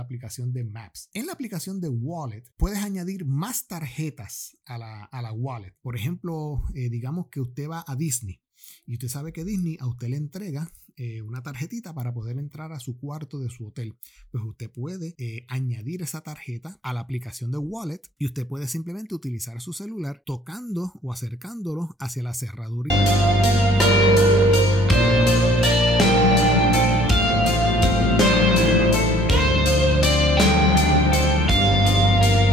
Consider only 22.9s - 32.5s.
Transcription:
Already playing: fingered electric bass G1, clean electric guitar G2 D4, string section F3 G3 D4 A#4, felt piano C5, electric slide guitar F5
23.06 clean electric guitar F3, closed hi-hat
23.43 clean electric guitar A#3, closed hi-hat
23.80 clean electric guitar F3, electric slide guitar A#4, felt piano D5, cross-stick, closed hi-hat
24.17 clean electric guitar D4, closed hi-hat
24.53 clean electric guitar A#4, felt piano C5, closed hi-hat
24.89 fingered electric bass A#1, clean electric guitar A#2, string section A#3 D5 A5, electric slide guitar C5, felt piano D5, kick, closed hi-hat
25.27 clean electric guitar F3, closed hi-hat
25.63 clean electric guitar A#3, electric slide guitar D5, closed hi-hat
26.00 clean electric guitar F3, felt piano A#4, electric slide guitar G5, snare, closed hi-hat
26.37 clean electric guitar D4, closed hi-hat
26.73 clean electric guitar A4, felt piano C5, closed hi-hat
27.09 fingered electric bass A1, clean electric guitar A2, string section A3 G4 C5, electric slide guitar F5, kick, closed hi-hat
27.46 clean electric guitar F3, closed hi-hat
27.82 clean electric guitar C4, kick, closed hi-hat
28.19 clean electric guitar F3, electric slide guitar C5, felt piano D5, snare, closed hi-hat
28.56 clean electric guitar E4, closed hi-hat
28.93 clean electric guitar A4, felt piano C5, closed hi-hat
29.30 fingered electric bass D2, clean electric guitar D3, string section D3 D4 F4 C5, felt piano C5, electric slide guitar C5, kick, closed hi-hat
29.66 clean electric guitar F3, closed hi-hat
30.03 clean electric guitar C4, electric slide guitar D5, closed hi-hat
30.37 clean electric guitar F3, felt piano A4, electric slide guitar G5, snare, closed hi-hat
30.76 clean electric guitar D4, closed hi-hat
31.12 clean electric guitar A4, felt piano C5, closed hi-hat
31.49 fingered electric bass G1, clean electric guitar G2, string section G3 A#4, electric slide guitar F5, kick, closed hi-hat
31.85 clean electric guitar F3, closed hi-hat
32.21 clean electric guitar A#3, closed hi-hat

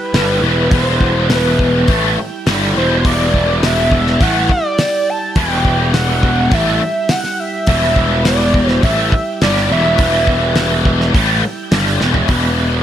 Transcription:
Already playing: transistor combo organ G3 E4 G4, analog synth lead B4
0.14 picked electric bass G1, overdriven electric guitar G2 D3 G3, snare, open hi-hat
0.42 picked electric bass E1, overdriven electric guitar E2 B2 E3
0.71 picked electric bass E1, overdriven electric guitar E2 B2 E3, analog synth lead C5, kick, open hi-hat
1.01 kick
1.30 snare, open hi-hat
1.35 analog synth lead B4
1.59 kick
1.88 picked electric bass A1, overdriven electric guitar A2 E3 A3, kick, open hi-hat
2.46 picked electric bass G1, overdriven electric guitar G2 D3 G3, snare, open hi-hat
2.76 picked electric bass E1, overdriven electric guitar E2 B2 E3, analog synth lead C5
3.05 picked electric bass E1, overdriven electric guitar E2 B2 E3, analog synth lead D5, kick, open hi-hat
3.34 kick
3.63 analog synth lead E5, snare, open hi-hat
3.92 kick
4.07 snare
4.20 picked electric bass A1, overdriven electric guitar A2 E3 A3, analog synth lead F#5, kick, open hi-hat
4.49 analog synth lead D5, kick
4.78 snare, open hi-hat
5.10 analog synth lead A5
5.36 picked electric bass E1, overdriven electric guitar E2 B2 E3, analog synth lead G5, kick, open hi-hat
5.65 kick
5.94 analog synth lead F#5, snare, open hi-hat
6.23 kick
6.51 picked electric bass A1, overdriven electric guitar A2 E3 A3, analog synth lead E5, kick, open hi-hat
7.09 analog synth lead F#5, snare, open hi-hat
7.24 snare
7.40 analog synth lead E5
7.66 picked electric bass E1, overdriven electric guitar E2 B2 E3, analog synth lead E5, kick, open hi-hat
7.96 kick
8.25 analog synth lead D5, snare, open hi-hat
8.54 kick
8.68 analog synth lead C5, snare
8.83 picked electric bass A1, overdriven electric guitar A2 E3 A3, analog synth lead E5, kick, open hi-hat
9.12 kick
9.41 picked electric bass G1, overdriven electric guitar G2 D3 G3, analog synth lead D5, snare, open hi-hat
9.57 snare
9.71 picked electric bass E1, overdriven electric guitar E2 B2 E3, analog synth lead E5
9.98 picked electric bass E1, overdriven electric guitar E2 B2 E3, kick, open hi-hat
10.27 kick
10.55 snare, open hi-hat
10.85 kick
11.01 snare
11.13 picked electric bass A1, overdriven electric guitar A2 E3 A3, kick, open hi-hat
11.72 picked electric bass G1, overdriven electric guitar G2 D3 G3, snare, open hi-hat
11.86 snare
12.01 picked electric bass E1, overdriven electric guitar E2 B2 E3, snare
12.14 floor tom
12.28 picked electric bass E1, overdriven electric guitar E2 B2 E3, transistor combo organ B3 E4 G4, kick, open hi-hat

